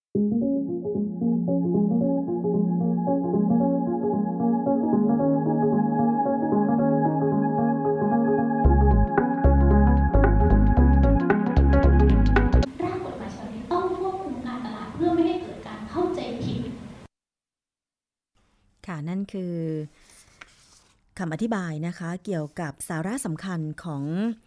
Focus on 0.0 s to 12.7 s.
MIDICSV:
0, 0, Header, 1, 6, 480
1, 0, Start_track
1, 0, Tempo, 530973
1, 135, Time_signature, 4, 2, 24, 8
1, 11437, End_track
2, 0, Start_track
2, 0, Title_t, "Synth texture"
2, 0, Program_c, 0, 99
2, 135, Note_on_c, 0, 80, 83
2, 11437, Note_off_c, 0, 80, 0
2, 11437, End_track
3, 0, Start_track
3, 0, Title_t, "Felt piano"
3, 0, Program_c, 1, 0
3, 134, Note_on_c, 1, 56, 89
3, 212, Note_off_c, 1, 56, 0
3, 283, Note_on_c, 1, 58, 88
3, 312, Note_off_c, 1, 58, 0
3, 374, Note_on_c, 1, 61, 92
3, 492, Note_off_c, 1, 61, 0
3, 614, Note_on_c, 1, 65, 73
3, 661, Note_off_c, 1, 65, 0
3, 763, Note_on_c, 1, 68, 68
3, 792, Note_off_c, 1, 68, 0
3, 855, Note_on_c, 1, 56, 70
3, 901, Note_off_c, 1, 56, 0
3, 1094, Note_on_c, 1, 58, 74
3, 1172, Note_off_c, 1, 58, 0
3, 1334, Note_on_c, 1, 61, 93
3, 1381, Note_off_c, 1, 61, 0
3, 1484, Note_on_c, 1, 65, 68
3, 1555, Note_off_c, 1, 65, 0
3, 1574, Note_on_c, 1, 56, 90
3, 1653, Note_off_c, 1, 56, 0
3, 1723, Note_on_c, 1, 58, 93
3, 1752, Note_off_c, 1, 58, 0
3, 1815, Note_on_c, 1, 61, 91
3, 1932, Note_off_c, 1, 61, 0
3, 2054, Note_on_c, 1, 65, 74
3, 2101, Note_off_c, 1, 65, 0
3, 2203, Note_on_c, 1, 68, 70
3, 2232, Note_off_c, 1, 68, 0
3, 2294, Note_on_c, 1, 56, 72
3, 2341, Note_off_c, 1, 56, 0
3, 2533, Note_on_c, 1, 58, 75
3, 2612, Note_off_c, 1, 58, 0
3, 2774, Note_on_c, 1, 61, 91
3, 2821, Note_off_c, 1, 61, 0
3, 2923, Note_on_c, 1, 65, 72
3, 2995, Note_off_c, 1, 65, 0
3, 3013, Note_on_c, 1, 56, 90
3, 3092, Note_off_c, 1, 56, 0
3, 3163, Note_on_c, 1, 58, 93
3, 3192, Note_off_c, 1, 58, 0
3, 3253, Note_on_c, 1, 61, 96
3, 3371, Note_off_c, 1, 61, 0
3, 3493, Note_on_c, 1, 65, 74
3, 3541, Note_off_c, 1, 65, 0
3, 3642, Note_on_c, 1, 68, 70
3, 3671, Note_off_c, 1, 68, 0
3, 3733, Note_on_c, 1, 56, 72
3, 3781, Note_off_c, 1, 56, 0
3, 3974, Note_on_c, 1, 58, 78
3, 4052, Note_off_c, 1, 58, 0
3, 4214, Note_on_c, 1, 61, 95
3, 4261, Note_off_c, 1, 61, 0
3, 4363, Note_on_c, 1, 63, 70
3, 4435, Note_off_c, 1, 63, 0
3, 4454, Note_on_c, 1, 56, 95
3, 4532, Note_off_c, 1, 56, 0
3, 4602, Note_on_c, 1, 58, 93
3, 4632, Note_off_c, 1, 58, 0
3, 4693, Note_on_c, 1, 61, 95
3, 4811, Note_off_c, 1, 61, 0
3, 4933, Note_on_c, 1, 63, 74
3, 4981, Note_off_c, 1, 63, 0
3, 5082, Note_on_c, 1, 68, 72
3, 5111, Note_off_c, 1, 68, 0
3, 5173, Note_on_c, 1, 56, 73
3, 5221, Note_off_c, 1, 56, 0
3, 5413, Note_on_c, 1, 58, 75
3, 5492, Note_off_c, 1, 58, 0
3, 5653, Note_on_c, 1, 61, 93
3, 5701, Note_off_c, 1, 61, 0
3, 5802, Note_on_c, 1, 63, 69
3, 5875, Note_off_c, 1, 63, 0
3, 5893, Note_on_c, 1, 56, 93
3, 5972, Note_off_c, 1, 56, 0
3, 6041, Note_on_c, 1, 58, 93
3, 6071, Note_off_c, 1, 58, 0
3, 6132, Note_on_c, 1, 61, 94
3, 6251, Note_off_c, 1, 61, 0
3, 6373, Note_on_c, 1, 63, 77
3, 6421, Note_off_c, 1, 63, 0
3, 6521, Note_on_c, 1, 68, 70
3, 6551, Note_off_c, 1, 68, 0
3, 6613, Note_on_c, 1, 56, 70
3, 6661, Note_off_c, 1, 56, 0
3, 6853, Note_on_c, 1, 58, 75
3, 6932, Note_off_c, 1, 58, 0
3, 7093, Note_on_c, 1, 68, 73
3, 7141, Note_off_c, 1, 68, 0
3, 7242, Note_on_c, 1, 56, 69
3, 7272, Note_off_c, 1, 56, 0
3, 7334, Note_on_c, 1, 58, 76
3, 7412, Note_off_c, 1, 58, 0
3, 7482, Note_on_c, 1, 68, 72
3, 7531, Note_off_c, 1, 68, 0
3, 7573, Note_on_c, 1, 58, 71
3, 7621, Note_off_c, 1, 58, 0
3, 7814, Note_on_c, 1, 65, 77
3, 7861, Note_off_c, 1, 65, 0
3, 7963, Note_on_c, 1, 68, 71
3, 7992, Note_off_c, 1, 68, 0
3, 8054, Note_on_c, 1, 56, 71
3, 8101, Note_off_c, 1, 56, 0
3, 8294, Note_on_c, 1, 59, 76
3, 8372, Note_off_c, 1, 59, 0
3, 8534, Note_on_c, 1, 61, 95
3, 8581, Note_off_c, 1, 61, 0
3, 8683, Note_on_c, 1, 65, 71
3, 8755, Note_off_c, 1, 65, 0
3, 8774, Note_on_c, 1, 56, 94
3, 8853, Note_off_c, 1, 56, 0
3, 8923, Note_on_c, 1, 59, 92
3, 8952, Note_off_c, 1, 59, 0
3, 9163, Note_on_c, 1, 61, 90
3, 9235, Note_off_c, 1, 61, 0
3, 9254, Note_on_c, 1, 65, 74
3, 9301, Note_off_c, 1, 65, 0
3, 9403, Note_on_c, 1, 68, 71
3, 9432, Note_off_c, 1, 68, 0
3, 9494, Note_on_c, 1, 56, 73
3, 9541, Note_off_c, 1, 56, 0
3, 9734, Note_on_c, 1, 59, 75
3, 9813, Note_off_c, 1, 59, 0
3, 9974, Note_on_c, 1, 61, 94
3, 10021, Note_off_c, 1, 61, 0
3, 10123, Note_on_c, 1, 65, 71
3, 10195, Note_off_c, 1, 65, 0
3, 10214, Note_on_c, 1, 56, 94
3, 10292, Note_off_c, 1, 56, 0
3, 10363, Note_on_c, 1, 59, 94
3, 10392, Note_off_c, 1, 59, 0
3, 10603, Note_on_c, 1, 61, 98
3, 10675, Note_off_c, 1, 61, 0
3, 10694, Note_on_c, 1, 65, 78
3, 10741, Note_off_c, 1, 65, 0
3, 10843, Note_on_c, 1, 68, 73
3, 10872, Note_off_c, 1, 68, 0
3, 10934, Note_on_c, 1, 56, 75
3, 10981, Note_off_c, 1, 56, 0
3, 11174, Note_on_c, 1, 59, 77
3, 11252, Note_off_c, 1, 59, 0
3, 11437, End_track
4, 0, Start_track
4, 0, Title_t, "Ambient pad"
4, 0, Program_c, 2, 92
4, 134, Note_on_c, 2, 53, 81
4, 504, Note_on_c, 2, 58, 86
4, 693, Note_on_c, 2, 68, 71
4, 820, Note_on_c, 2, 61, 78
4, 1874, Note_on_c, 2, 73, 83
4, 3974, Note_off_c, 2, 53, 0
4, 3974, Note_on_c, 2, 51, 67
4, 7813, Note_on_c, 2, 53, 73
4, 7814, Note_off_c, 2, 51, 0
4, 7814, Note_off_c, 2, 58, 0
4, 8269, Note_on_c, 2, 59, 75
4, 11437, Note_off_c, 2, 53, 0
4, 11437, Note_off_c, 2, 59, 0
4, 11437, Note_off_c, 2, 61, 0
4, 11437, Note_off_c, 2, 68, 0
4, 11437, Note_off_c, 2, 73, 0
4, 11437, End_track
5, 0, Start_track
5, 0, Title_t, "Acid bass"
5, 0, Program_c, 3, 38
5, 7814, Note_on_c, 3, 37, 98
5, 8054, Note_on_c, 3, 32, 92
5, 8068, Note_off_c, 3, 37, 0
5, 8170, Note_off_c, 3, 32, 0
5, 8534, Note_on_c, 3, 37, 86
5, 9110, Note_off_c, 3, 37, 0
5, 9163, Note_on_c, 3, 32, 97
5, 9403, Note_on_c, 3, 41, 87
5, 9417, Note_off_c, 3, 32, 0
5, 9474, Note_off_c, 3, 41, 0
5, 9494, Note_on_c, 3, 32, 91
5, 9693, Note_off_c, 3, 32, 0
5, 9734, Note_on_c, 3, 37, 95
5, 9974, Note_on_c, 3, 32, 94
5, 9987, Note_off_c, 3, 37, 0
5, 10089, Note_off_c, 3, 32, 0
5, 10454, Note_on_c, 3, 37, 86
5, 10653, Note_off_c, 3, 37, 0
5, 10694, Note_on_c, 3, 37, 103
5, 10934, Note_on_c, 3, 32, 83
5, 10948, Note_off_c, 3, 37, 0
5, 11270, Note_off_c, 3, 32, 0
5, 11323, Note_on_c, 3, 35, 80
5, 11394, Note_off_c, 3, 35, 0
5, 11437, End_track
6, 0, Start_track
6, 0, Title_t, "Drums"
6, 7814, Note_on_c, 9, 42, 47
6, 7904, Note_off_c, 9, 42, 0
6, 7963, Note_on_c, 9, 42, 24
6, 8053, Note_off_c, 9, 42, 0
6, 8054, Note_on_c, 9, 42, 83
6, 8145, Note_off_c, 9, 42, 0
6, 8203, Note_on_c, 9, 42, 46
6, 8293, Note_off_c, 9, 42, 0
6, 8294, Note_on_c, 9, 37, 110
6, 8294, Note_on_c, 9, 42, 48
6, 8385, Note_off_c, 9, 37, 0
6, 8385, Note_off_c, 9, 42, 0
6, 8443, Note_on_c, 9, 42, 24
6, 8533, Note_off_c, 9, 42, 0
6, 8534, Note_on_c, 9, 42, 85
6, 8624, Note_off_c, 9, 42, 0
6, 8683, Note_on_c, 9, 42, 49
6, 8774, Note_off_c, 9, 42, 0
6, 8774, Note_on_c, 9, 42, 47
6, 8865, Note_off_c, 9, 42, 0
6, 8923, Note_on_c, 9, 42, 23
6, 9014, Note_off_c, 9, 42, 0
6, 9014, Note_on_c, 9, 42, 82
6, 9105, Note_off_c, 9, 42, 0
6, 9163, Note_on_c, 9, 42, 47
6, 9254, Note_off_c, 9, 42, 0
6, 9254, Note_on_c, 9, 37, 114
6, 9254, Note_on_c, 9, 42, 48
6, 9345, Note_off_c, 9, 37, 0
6, 9345, Note_off_c, 9, 42, 0
6, 9403, Note_on_c, 9, 42, 23
6, 9414, Note_off_c, 9, 42, 0
6, 9414, Note_on_c, 9, 42, 18
6, 9464, Note_off_c, 9, 42, 0
6, 9464, Note_on_c, 9, 42, 15
6, 9494, Note_off_c, 9, 42, 0
6, 9494, Note_on_c, 9, 42, 86
6, 9574, Note_off_c, 9, 42, 0
6, 9574, Note_on_c, 9, 42, 9
6, 9643, Note_off_c, 9, 42, 0
6, 9643, Note_on_c, 9, 42, 48
6, 9734, Note_off_c, 9, 42, 0
6, 9734, Note_on_c, 9, 42, 46
6, 9825, Note_off_c, 9, 42, 0
6, 9883, Note_on_c, 9, 42, 25
6, 9974, Note_off_c, 9, 42, 0
6, 9974, Note_on_c, 9, 42, 83
6, 10065, Note_off_c, 9, 42, 0
6, 10124, Note_on_c, 9, 42, 47
6, 10214, Note_off_c, 9, 42, 0
6, 10215, Note_on_c, 9, 37, 111
6, 10215, Note_on_c, 9, 42, 48
6, 10305, Note_off_c, 9, 37, 0
6, 10305, Note_off_c, 9, 42, 0
6, 10364, Note_on_c, 9, 42, 24
6, 10454, Note_off_c, 9, 42, 0
6, 10455, Note_on_c, 9, 42, 84
6, 10546, Note_off_c, 9, 42, 0
6, 10604, Note_on_c, 9, 42, 47
6, 10695, Note_off_c, 9, 42, 0
6, 10695, Note_on_c, 9, 42, 47
6, 10786, Note_off_c, 9, 42, 0
6, 10844, Note_on_c, 9, 42, 23
6, 10935, Note_off_c, 9, 42, 0
6, 10935, Note_on_c, 9, 42, 86
6, 11025, Note_off_c, 9, 42, 0
6, 11084, Note_on_c, 9, 42, 46
6, 11174, Note_off_c, 9, 42, 0
6, 11175, Note_on_c, 9, 37, 109
6, 11175, Note_on_c, 9, 42, 47
6, 11266, Note_off_c, 9, 37, 0
6, 11266, Note_off_c, 9, 42, 0
6, 11324, Note_on_c, 9, 42, 23
6, 11414, Note_off_c, 9, 42, 0
6, 11437, End_track
0, 0, End_of_file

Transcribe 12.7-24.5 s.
ร่างกฎหมายฉบับนี้ต้องควบคุมการตลาดเพื่อไม่ให้เกิดการเข้าใจผิดค่ะนั่นคือคำอธิบายนะคะเกี่ยวกับสาระสำคัญของ